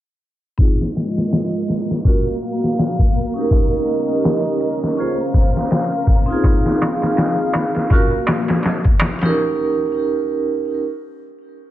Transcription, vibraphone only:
0, 0, Header, 1, 2, 480
1, 0, Start_track
1, 0, Key_signature, -4, "minor"
1, 0, Tempo, 731707
1, 387, Time_signature, 4, 2, 24, 8
1, 7678, End_track
2, 0, Start_track
2, 0, Title_t, "Vibraphone"
2, 0, Program_c, 0, 11
2, 378, Note_on_c, 0, 60, 71
2, 384, Note_on_c, 0, 63, 69
2, 395, Note_on_c, 0, 65, 63
2, 400, Note_on_c, 0, 68, 73
2, 498, Note_off_c, 0, 60, 0
2, 501, Note_off_c, 0, 63, 0
2, 506, Note_off_c, 0, 65, 0
2, 509, Note_off_c, 0, 68, 0
2, 1342, Note_on_c, 0, 61, 79
2, 1353, Note_on_c, 0, 65, 69
2, 1358, Note_on_c, 0, 66, 74
2, 1363, Note_on_c, 0, 70, 84
2, 1460, Note_off_c, 0, 61, 0
2, 1465, Note_off_c, 0, 65, 0
2, 1468, Note_off_c, 0, 66, 0
2, 1470, Note_off_c, 0, 70, 0
2, 2191, Note_on_c, 0, 61, 78
2, 2204, Note_on_c, 0, 63, 69
2, 2218, Note_on_c, 0, 67, 69
2, 2234, Note_on_c, 0, 70, 85
2, 3247, Note_off_c, 0, 61, 0
2, 3254, Note_off_c, 0, 63, 0
2, 3261, Note_off_c, 0, 67, 0
2, 3262, Note_on_c, 0, 61, 82
2, 3269, Note_off_c, 0, 70, 0
2, 3271, Note_on_c, 0, 65, 79
2, 3278, Note_on_c, 0, 68, 73
2, 3284, Note_on_c, 0, 72, 97
2, 3380, Note_off_c, 0, 61, 0
2, 3384, Note_off_c, 0, 65, 0
2, 3388, Note_off_c, 0, 68, 0
2, 3391, Note_off_c, 0, 72, 0
2, 4106, Note_on_c, 0, 60, 81
2, 4120, Note_on_c, 0, 63, 71
2, 4134, Note_on_c, 0, 65, 72
2, 4149, Note_on_c, 0, 68, 82
2, 5165, Note_off_c, 0, 60, 0
2, 5172, Note_off_c, 0, 63, 0
2, 5179, Note_off_c, 0, 65, 0
2, 5186, Note_off_c, 0, 68, 0
2, 5191, Note_on_c, 0, 61, 85
2, 5199, Note_on_c, 0, 65, 76
2, 5206, Note_on_c, 0, 66, 77
2, 5213, Note_on_c, 0, 70, 91
2, 5304, Note_off_c, 0, 61, 0
2, 5308, Note_off_c, 0, 65, 0
2, 5312, Note_off_c, 0, 66, 0
2, 5315, Note_off_c, 0, 70, 0
2, 6029, Note_on_c, 0, 61, 76
2, 6045, Note_on_c, 0, 63, 70
2, 6057, Note_on_c, 0, 67, 74
2, 6072, Note_on_c, 0, 70, 89
2, 7087, Note_off_c, 0, 61, 0
2, 7095, Note_off_c, 0, 63, 0
2, 7101, Note_off_c, 0, 67, 0
2, 7108, Note_off_c, 0, 70, 0
2, 7678, End_track
0, 0, End_of_file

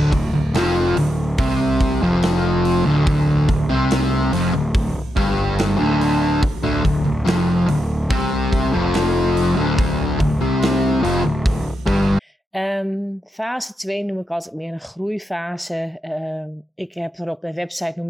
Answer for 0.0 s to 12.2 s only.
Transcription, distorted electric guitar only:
0, 0, Header, 1, 2, 480
1, 0, Start_track
1, 0, Key_signature, -1, "minor"
1, 0, Tempo, 839161
1, 1755, Time_signature, 4, 2, 24, 8
1, 6976, End_track
2, 0, Start_track
2, 0, Title_t, "Distorted electric guitar"
2, 0, Program_c, 0, 30
2, 0, Note_on_c, 0, 38, 78
2, 0, Note_on_c, 0, 50, 107
2, 61, Note_off_c, 0, 38, 0
2, 63, Note_off_c, 0, 50, 0
2, 69, Note_on_c, 0, 38, 71
2, 185, Note_off_c, 0, 38, 0
2, 192, Note_on_c, 0, 38, 62
2, 309, Note_off_c, 0, 38, 0
2, 312, Note_on_c, 0, 41, 89
2, 317, Note_on_c, 0, 53, 100
2, 545, Note_off_c, 0, 41, 0
2, 548, Note_off_c, 0, 53, 0
2, 558, Note_on_c, 0, 38, 77
2, 748, Note_off_c, 0, 38, 0
2, 794, Note_on_c, 0, 48, 87
2, 798, Note_on_c, 0, 60, 102
2, 1147, Note_off_c, 0, 48, 0
2, 1149, Note_off_c, 0, 60, 0
2, 1157, Note_on_c, 0, 41, 96
2, 1160, Note_on_c, 0, 53, 105
2, 1629, Note_off_c, 0, 41, 0
2, 1631, Note_off_c, 0, 53, 0
2, 1631, Note_on_c, 0, 38, 95
2, 1635, Note_on_c, 0, 50, 101
2, 1986, Note_off_c, 0, 38, 0
2, 1988, Note_off_c, 0, 50, 0
2, 1997, Note_on_c, 0, 38, 74
2, 2109, Note_off_c, 0, 38, 0
2, 2111, Note_on_c, 0, 48, 84
2, 2115, Note_on_c, 0, 60, 98
2, 2466, Note_off_c, 0, 48, 0
2, 2468, Note_off_c, 0, 60, 0
2, 2476, Note_on_c, 0, 41, 88
2, 2479, Note_on_c, 0, 53, 93
2, 2589, Note_off_c, 0, 41, 0
2, 2590, Note_off_c, 0, 53, 0
2, 2595, Note_on_c, 0, 38, 72
2, 2787, Note_off_c, 0, 38, 0
2, 2953, Note_on_c, 0, 43, 91
2, 2957, Note_on_c, 0, 55, 99
2, 3304, Note_off_c, 0, 43, 0
2, 3306, Note_on_c, 0, 38, 90
2, 3309, Note_off_c, 0, 55, 0
2, 3311, Note_on_c, 0, 50, 92
2, 3663, Note_off_c, 0, 38, 0
2, 3666, Note_off_c, 0, 50, 0
2, 3792, Note_on_c, 0, 38, 82
2, 3793, Note_on_c, 0, 50, 105
2, 3905, Note_off_c, 0, 38, 0
2, 3907, Note_off_c, 0, 50, 0
2, 3912, Note_on_c, 0, 38, 71
2, 4021, Note_off_c, 0, 38, 0
2, 4028, Note_on_c, 0, 38, 67
2, 4144, Note_off_c, 0, 38, 0
2, 4146, Note_on_c, 0, 41, 100
2, 4149, Note_on_c, 0, 53, 101
2, 4383, Note_off_c, 0, 41, 0
2, 4384, Note_off_c, 0, 53, 0
2, 4390, Note_on_c, 0, 38, 74
2, 4584, Note_off_c, 0, 38, 0
2, 4631, Note_on_c, 0, 48, 92
2, 4636, Note_on_c, 0, 60, 102
2, 4985, Note_off_c, 0, 48, 0
2, 4987, Note_off_c, 0, 60, 0
2, 4991, Note_on_c, 0, 41, 90
2, 4997, Note_on_c, 0, 53, 101
2, 5464, Note_off_c, 0, 41, 0
2, 5467, Note_off_c, 0, 53, 0
2, 5468, Note_on_c, 0, 38, 101
2, 5473, Note_on_c, 0, 50, 104
2, 5821, Note_off_c, 0, 38, 0
2, 5825, Note_off_c, 0, 50, 0
2, 5828, Note_on_c, 0, 38, 73
2, 5950, Note_off_c, 0, 38, 0
2, 5953, Note_on_c, 0, 48, 85
2, 5958, Note_on_c, 0, 60, 96
2, 6304, Note_off_c, 0, 48, 0
2, 6306, Note_off_c, 0, 60, 0
2, 6308, Note_on_c, 0, 41, 98
2, 6310, Note_on_c, 0, 53, 102
2, 6422, Note_off_c, 0, 41, 0
2, 6423, Note_off_c, 0, 53, 0
2, 6431, Note_on_c, 0, 38, 70
2, 6622, Note_off_c, 0, 38, 0
2, 6784, Note_on_c, 0, 43, 87
2, 6789, Note_on_c, 0, 55, 98
2, 6976, Note_off_c, 0, 43, 0
2, 6976, Note_off_c, 0, 55, 0
2, 6976, End_track
0, 0, End_of_file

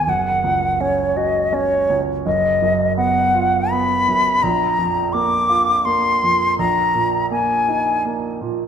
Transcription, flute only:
0, 0, Header, 1, 2, 480
1, 0, Start_track
1, 0, Tempo, 723764
1, 48, Time_signature, 3, 2, 24, 8
1, 1968, Tempo, 755668
1, 2448, Tempo, 704225
1, 3408, Tempo, 727273
1, 5749, End_track
2, 0, Start_track
2, 0, Title_t, "Flute"
2, 0, Program_c, 0, 73
2, 0, Note_on_c, 0, 80, 75
2, 60, Note_on_c, 0, 78, 72
2, 70, Note_off_c, 0, 80, 0
2, 536, Note_on_c, 0, 73, 67
2, 546, Note_off_c, 0, 78, 0
2, 775, Note_on_c, 0, 75, 66
2, 785, Note_off_c, 0, 73, 0
2, 1023, Note_on_c, 0, 73, 75
2, 1033, Note_off_c, 0, 75, 0
2, 1331, Note_off_c, 0, 73, 0
2, 1500, Note_on_c, 0, 75, 83
2, 1944, Note_off_c, 0, 75, 0
2, 1970, Note_on_c, 0, 78, 84
2, 2442, Note_on_c, 0, 83, 89
2, 2451, Note_off_c, 0, 78, 0
2, 2926, Note_on_c, 0, 82, 89
2, 2936, Note_off_c, 0, 83, 0
2, 3405, Note_on_c, 0, 86, 92
2, 3415, Note_off_c, 0, 82, 0
2, 3883, Note_on_c, 0, 84, 93
2, 3893, Note_off_c, 0, 86, 0
2, 4364, Note_off_c, 0, 84, 0
2, 4368, Note_on_c, 0, 82, 87
2, 4836, Note_off_c, 0, 82, 0
2, 4848, Note_on_c, 0, 80, 78
2, 5323, Note_off_c, 0, 80, 0
2, 5749, End_track
0, 0, End_of_file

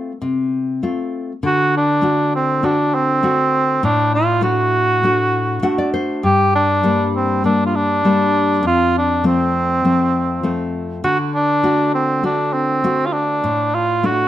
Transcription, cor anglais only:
0, 0, Header, 1, 2, 480
1, 0, Start_track
1, 0, Tempo, 600601
1, 1149, Time_signature, 4, 2, 24, 8
1, 11411, End_track
2, 0, Start_track
2, 0, Title_t, "Cor anglais"
2, 0, Program_c, 0, 69
2, 1168, Note_on_c, 0, 66, 103
2, 1383, Note_off_c, 0, 66, 0
2, 1416, Note_on_c, 0, 62, 91
2, 1851, Note_off_c, 0, 62, 0
2, 1882, Note_on_c, 0, 60, 82
2, 2119, Note_on_c, 0, 62, 91
2, 2131, Note_off_c, 0, 60, 0
2, 2356, Note_on_c, 0, 60, 98
2, 2368, Note_off_c, 0, 62, 0
2, 3070, Note_off_c, 0, 60, 0
2, 3075, Note_on_c, 0, 62, 94
2, 3295, Note_off_c, 0, 62, 0
2, 3313, Note_on_c, 0, 65, 84
2, 3534, Note_off_c, 0, 65, 0
2, 3549, Note_on_c, 0, 66, 95
2, 4715, Note_off_c, 0, 66, 0
2, 4993, Note_on_c, 0, 67, 110
2, 5213, Note_off_c, 0, 67, 0
2, 5238, Note_on_c, 0, 62, 97
2, 5679, Note_off_c, 0, 62, 0
2, 5723, Note_on_c, 0, 60, 84
2, 5938, Note_off_c, 0, 60, 0
2, 5958, Note_on_c, 0, 62, 87
2, 6119, Note_off_c, 0, 62, 0
2, 6124, Note_on_c, 0, 65, 65
2, 6201, Note_on_c, 0, 62, 99
2, 6213, Note_off_c, 0, 65, 0
2, 6912, Note_off_c, 0, 62, 0
2, 6927, Note_on_c, 0, 65, 95
2, 7140, Note_off_c, 0, 65, 0
2, 7178, Note_on_c, 0, 62, 81
2, 7385, Note_off_c, 0, 62, 0
2, 7410, Note_on_c, 0, 60, 86
2, 8564, Note_off_c, 0, 60, 0
2, 8826, Note_on_c, 0, 66, 96
2, 8934, Note_off_c, 0, 66, 0
2, 9073, Note_on_c, 0, 62, 96
2, 9516, Note_off_c, 0, 62, 0
2, 9549, Note_on_c, 0, 60, 83
2, 9770, Note_off_c, 0, 60, 0
2, 9792, Note_on_c, 0, 62, 83
2, 10016, Note_on_c, 0, 60, 91
2, 10028, Note_off_c, 0, 62, 0
2, 10440, Note_on_c, 0, 65, 67
2, 10452, Note_off_c, 0, 60, 0
2, 10493, Note_on_c, 0, 62, 88
2, 10505, Note_off_c, 0, 65, 0
2, 10985, Note_on_c, 0, 65, 85
2, 10997, Note_off_c, 0, 62, 0
2, 11232, Note_on_c, 0, 66, 99
2, 11244, Note_off_c, 0, 65, 0
2, 11411, Note_off_c, 0, 66, 0
2, 11411, End_track
0, 0, End_of_file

